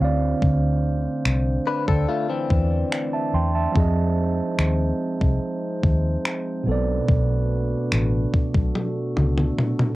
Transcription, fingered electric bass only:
0, 0, Header, 1, 2, 480
1, 0, Start_track
1, 0, Tempo, 833333
1, 243, Time_signature, 4, 2, 24, 8
1, 5731, End_track
2, 0, Start_track
2, 0, Title_t, "Fingered electric bass"
2, 0, Program_c, 0, 33
2, 5, Note_on_c, 0, 38, 87
2, 189, Note_off_c, 0, 38, 0
2, 244, Note_on_c, 0, 38, 99
2, 614, Note_off_c, 0, 38, 0
2, 723, Note_on_c, 0, 36, 94
2, 908, Note_off_c, 0, 36, 0
2, 1083, Note_on_c, 0, 38, 85
2, 1176, Note_off_c, 0, 38, 0
2, 1443, Note_on_c, 0, 40, 84
2, 1628, Note_off_c, 0, 40, 0
2, 1922, Note_on_c, 0, 40, 79
2, 2107, Note_off_c, 0, 40, 0
2, 2163, Note_on_c, 0, 41, 103
2, 2533, Note_off_c, 0, 41, 0
2, 2642, Note_on_c, 0, 39, 84
2, 2827, Note_off_c, 0, 39, 0
2, 3001, Note_on_c, 0, 36, 83
2, 3094, Note_off_c, 0, 36, 0
2, 3361, Note_on_c, 0, 39, 77
2, 3547, Note_off_c, 0, 39, 0
2, 3842, Note_on_c, 0, 35, 92
2, 4028, Note_off_c, 0, 35, 0
2, 4083, Note_on_c, 0, 35, 90
2, 4453, Note_off_c, 0, 35, 0
2, 4562, Note_on_c, 0, 33, 104
2, 4747, Note_off_c, 0, 33, 0
2, 4922, Note_on_c, 0, 35, 86
2, 5015, Note_off_c, 0, 35, 0
2, 5281, Note_on_c, 0, 37, 87
2, 5467, Note_off_c, 0, 37, 0
2, 5731, End_track
0, 0, End_of_file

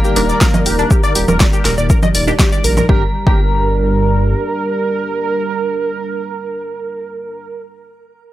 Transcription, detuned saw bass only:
0, 0, Header, 1, 2, 480
1, 0, Start_track
1, 0, Key_signature, -2, "minor"
1, 0, Tempo, 495868
1, 878, Time_signature, 4, 2, 24, 8
1, 8056, End_track
2, 0, Start_track
2, 0, Title_t, "Detuned saw bass"
2, 0, Program_c, 0, 39
2, 158, Note_on_c, 0, 27, 99
2, 315, Note_off_c, 0, 27, 0
2, 639, Note_on_c, 0, 27, 98
2, 795, Note_off_c, 0, 27, 0
2, 1118, Note_on_c, 0, 27, 93
2, 1197, Note_off_c, 0, 27, 0
2, 1243, Note_on_c, 0, 27, 99
2, 1394, Note_off_c, 0, 27, 0
2, 1599, Note_on_c, 0, 27, 108
2, 1678, Note_off_c, 0, 27, 0
2, 1722, Note_on_c, 0, 27, 90
2, 1874, Note_off_c, 0, 27, 0
2, 2078, Note_on_c, 0, 27, 93
2, 2235, Note_off_c, 0, 27, 0
2, 2558, Note_on_c, 0, 34, 92
2, 2715, Note_off_c, 0, 34, 0
2, 2798, Note_on_c, 0, 31, 100
2, 2935, Note_off_c, 0, 31, 0
2, 3163, Note_on_c, 0, 31, 96
2, 4200, Note_off_c, 0, 31, 0
2, 8056, End_track
0, 0, End_of_file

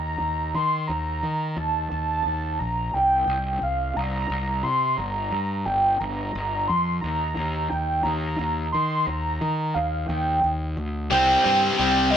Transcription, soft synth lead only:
0, 0, Header, 1, 2, 480
1, 0, Start_track
1, 0, Tempo, 681044
1, 629, Time_signature, 6, 3, 24, 8
1, 8570, End_track
2, 0, Start_track
2, 0, Title_t, "Soft synth lead"
2, 0, Program_c, 0, 80
2, 0, Note_on_c, 0, 82, 95
2, 388, Note_on_c, 0, 84, 94
2, 399, Note_off_c, 0, 82, 0
2, 616, Note_on_c, 0, 82, 90
2, 626, Note_off_c, 0, 84, 0
2, 1108, Note_on_c, 0, 81, 85
2, 1119, Note_off_c, 0, 82, 0
2, 1334, Note_off_c, 0, 81, 0
2, 1339, Note_on_c, 0, 81, 101
2, 1825, Note_on_c, 0, 82, 87
2, 1836, Note_off_c, 0, 81, 0
2, 2071, Note_on_c, 0, 79, 99
2, 2081, Note_off_c, 0, 82, 0
2, 2553, Note_off_c, 0, 79, 0
2, 2560, Note_on_c, 0, 77, 84
2, 2794, Note_on_c, 0, 82, 103
2, 2805, Note_off_c, 0, 77, 0
2, 3267, Note_on_c, 0, 84, 91
2, 3277, Note_off_c, 0, 82, 0
2, 3505, Note_on_c, 0, 82, 96
2, 3515, Note_off_c, 0, 84, 0
2, 3987, Note_on_c, 0, 79, 78
2, 3997, Note_off_c, 0, 82, 0
2, 4226, Note_on_c, 0, 82, 93
2, 4237, Note_off_c, 0, 79, 0
2, 4706, Note_on_c, 0, 84, 95
2, 4717, Note_off_c, 0, 82, 0
2, 4935, Note_off_c, 0, 84, 0
2, 4939, Note_on_c, 0, 82, 95
2, 5423, Note_on_c, 0, 79, 83
2, 5433, Note_off_c, 0, 82, 0
2, 5658, Note_off_c, 0, 79, 0
2, 5662, Note_on_c, 0, 82, 95
2, 6120, Note_off_c, 0, 82, 0
2, 6148, Note_on_c, 0, 84, 90
2, 6386, Note_on_c, 0, 82, 104
2, 6396, Note_off_c, 0, 84, 0
2, 6866, Note_on_c, 0, 77, 82
2, 6877, Note_off_c, 0, 82, 0
2, 7101, Note_on_c, 0, 79, 84
2, 7111, Note_off_c, 0, 77, 0
2, 7346, Note_off_c, 0, 79, 0
2, 7829, Note_on_c, 0, 79, 118
2, 8281, Note_off_c, 0, 79, 0
2, 8304, Note_on_c, 0, 79, 97
2, 8533, Note_on_c, 0, 75, 106
2, 8543, Note_off_c, 0, 79, 0
2, 8570, Note_off_c, 0, 75, 0
2, 8570, End_track
0, 0, End_of_file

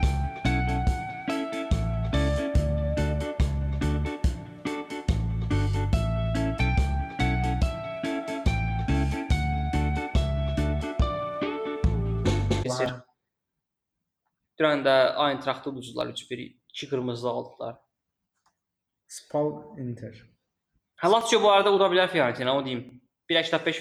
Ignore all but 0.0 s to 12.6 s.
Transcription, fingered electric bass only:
0, 0, Header, 1, 2, 480
1, 0, Start_track
1, 0, Tempo, 843763
1, 1455, Time_signature, 4, 2, 24, 8
1, 7192, End_track
2, 0, Start_track
2, 0, Title_t, "Fingered electric bass"
2, 0, Program_c, 0, 33
2, 18, Note_on_c, 0, 37, 93
2, 136, Note_off_c, 0, 37, 0
2, 254, Note_on_c, 0, 35, 86
2, 466, Note_off_c, 0, 35, 0
2, 978, Note_on_c, 0, 33, 99
2, 1188, Note_off_c, 0, 33, 0
2, 1216, Note_on_c, 0, 37, 93
2, 1336, Note_off_c, 0, 37, 0
2, 1454, Note_on_c, 0, 38, 112
2, 1666, Note_off_c, 0, 38, 0
2, 1697, Note_on_c, 0, 38, 88
2, 1816, Note_off_c, 0, 38, 0
2, 1934, Note_on_c, 0, 37, 93
2, 2146, Note_off_c, 0, 37, 0
2, 2177, Note_on_c, 0, 38, 89
2, 2296, Note_off_c, 0, 38, 0
2, 2897, Note_on_c, 0, 33, 93
2, 3107, Note_off_c, 0, 33, 0
2, 3137, Note_on_c, 0, 31, 95
2, 3348, Note_off_c, 0, 31, 0
2, 3376, Note_on_c, 0, 33, 113
2, 3707, Note_off_c, 0, 33, 0
2, 3753, Note_on_c, 0, 35, 97
2, 3843, Note_off_c, 0, 35, 0
2, 3856, Note_on_c, 0, 37, 96
2, 3975, Note_off_c, 0, 37, 0
2, 4098, Note_on_c, 0, 35, 95
2, 4308, Note_off_c, 0, 35, 0
2, 4816, Note_on_c, 0, 33, 97
2, 5027, Note_off_c, 0, 33, 0
2, 5059, Note_on_c, 0, 37, 89
2, 5176, Note_off_c, 0, 37, 0
2, 5295, Note_on_c, 0, 38, 115
2, 5506, Note_off_c, 0, 38, 0
2, 5541, Note_on_c, 0, 38, 93
2, 5658, Note_off_c, 0, 38, 0
2, 5777, Note_on_c, 0, 37, 91
2, 5987, Note_off_c, 0, 37, 0
2, 6017, Note_on_c, 0, 38, 85
2, 6136, Note_off_c, 0, 38, 0
2, 6738, Note_on_c, 0, 33, 98
2, 6948, Note_off_c, 0, 33, 0
2, 6973, Note_on_c, 0, 31, 89
2, 7185, Note_off_c, 0, 31, 0
2, 7192, End_track
0, 0, End_of_file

